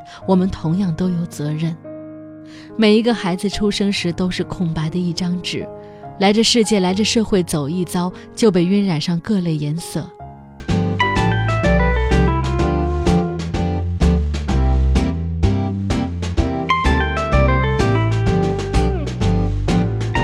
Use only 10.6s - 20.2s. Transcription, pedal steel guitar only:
11.00 B5
11.16 A5
11.32 G5
11.48 E5
11.64 D5
11.80 B4
11.96 A4
12.11 G4
12.28 E4
12.43 F4
16.70 C6
16.86 A5
17.00 G5
17.17 E5
17.33 D5
17.48 C5
17.64 A4
17.80 G4
17.95 E4
18.11 G4
20.15 A#5

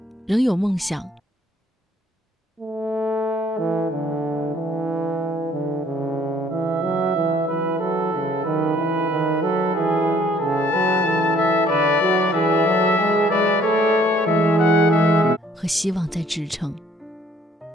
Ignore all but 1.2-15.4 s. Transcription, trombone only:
2.60 A3
3.58 E3
3.90 D3
4.56 E3
5.54 D3
5.87 C#3
6.51 E3
6.84 F#3
7.16 E3
7.49 E3
7.81 F#3
8.14 C#3
8.46 D#3
8.78 E3
9.11 D#3
9.43 F#3
9.76 E3
10.41 C#3
10.73 F#3
11.05 E3
11.69 D3
12.01 F#3
12.33 E3
12.66 F#3
12.99 G#3
13.30 G#3
13.63 A3
14.28 G#3
14.93 G#3

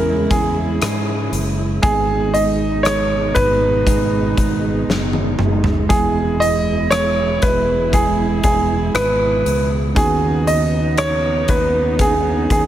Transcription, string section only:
Already playing: C#3 G#3 E4
1.84 B2 G#3 D#4
5.90 B2 E4
9.96 C#3 B3 D#4

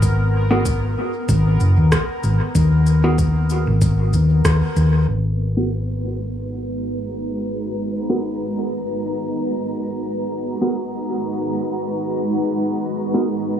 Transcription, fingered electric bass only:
Already playing: G#1
1.29 G#1
1.60 F#1
1.77 D#2
2.23 G#1
2.55 D#2
3.67 G#1
4.13 D#2
4.45 D#2
4.76 D#2
5.08 G#1

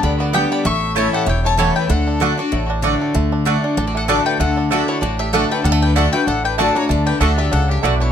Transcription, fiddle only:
0.02 D5
0.18 F#4
0.33 B4
0.50 D5
0.64 E5
0.97 C#5
1.13 A4
1.27 C#5
1.44 C#5
1.59 A4
1.77 B4
1.89 A4
2.38 F#4
3.78 D4
3.88 F#4
3.97 A4
4.07 D5
4.25 B4
4.39 A4
4.71 A4
4.88 E4
5.02 F#4
5.19 G4
5.32 A4
5.50 B4
5.63 A4
5.83 B4
5.96 A4
6.13 B4
6.27 A4
6.45 B4
6.60 D5
6.76 C#5
6.89 D5
7.06 B4
7.19 A4
7.37 G4
7.52 A4
7.70 G4
7.83 F#4
7.99 E4

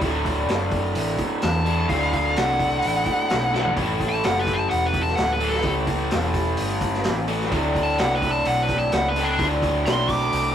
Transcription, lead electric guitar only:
1.43 A5
1.89 F5
2.14 F5
2.37 F#5
4.09 A5
4.25 F#5
4.39 B4
4.54 A5
4.70 F#5
4.86 B4
5.01 A5
5.15 F#5
5.33 B4
5.49 A4
7.83 A5
7.99 F#5
8.15 B4
8.31 A5
8.47 F#5
8.63 B4
8.78 A5
8.93 F#5
9.08 B4
9.23 D4
9.86 C6
10.10 D6

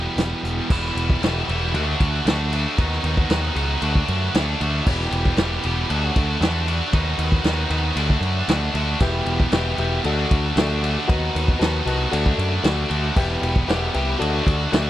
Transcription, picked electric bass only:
0.16 E1
0.43 E1
0.70 E1
0.95 E1
1.22 E1
1.49 E1
1.74 D2
2.00 D2
2.25 D2
2.78 D#2
3.04 D#2
3.30 D#2
3.55 C#2
3.82 D2
4.09 F#2
4.34 D2
4.61 D2
4.86 E1
5.11 E1
5.37 E1
5.65 E1
5.90 D2
6.16 D2
6.41 E2
6.93 D#2
7.18 D#2
7.44 D#2
7.70 D#2
7.96 D2
8.20 F#2
8.48 D2
8.74 D2
9.00 E1
9.25 E1
9.52 E1
9.78 E1
10.04 D2
10.31 D2
10.56 D2
11.09 D#2
11.35 D#2
11.60 D#2
11.86 C2
12.13 D2
12.38 F#2
12.64 D2
12.90 D2
13.16 E1
13.42 E1
13.68 E1
13.95 C2
14.21 D2
14.46 D2
14.73 D2

